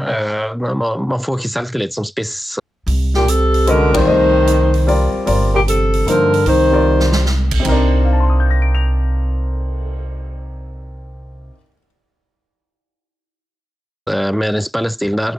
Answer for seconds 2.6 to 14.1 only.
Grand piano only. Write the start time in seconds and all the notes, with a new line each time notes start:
3.66 G#3 C#4 F#4 B4 D#5
3.93 G3 C4 F4 A#4 D5
4.06 A3 G4 C5 D5 D#5
4.86 G3 C4 F4 A#4 D5
5.26 G3 C4 F4 A#4 D5
6.07 F3 A#3 D#4 A4 C5
6.72 G3 C4 F4 A#4 D5
7.60 C3 C4
7.66 D#4 A#4
7.71 D4
8.05 F5
8.13 A5
8.20 C6
8.30 D#6
8.40 G6
8.50 A#6
8.62 D7
8.75 F7